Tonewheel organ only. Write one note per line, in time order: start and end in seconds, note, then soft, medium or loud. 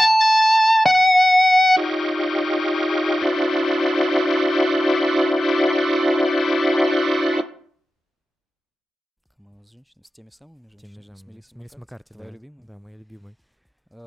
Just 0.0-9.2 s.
1.76 3.22 D#4 medium
1.76 3.22 F4 medium
1.76 3.22 G4 medium
1.76 3.22 C#5 medium
3.22 7.40 D4 medium
3.22 7.40 E4 medium
3.22 7.40 F#4 medium
3.22 7.40 C5 medium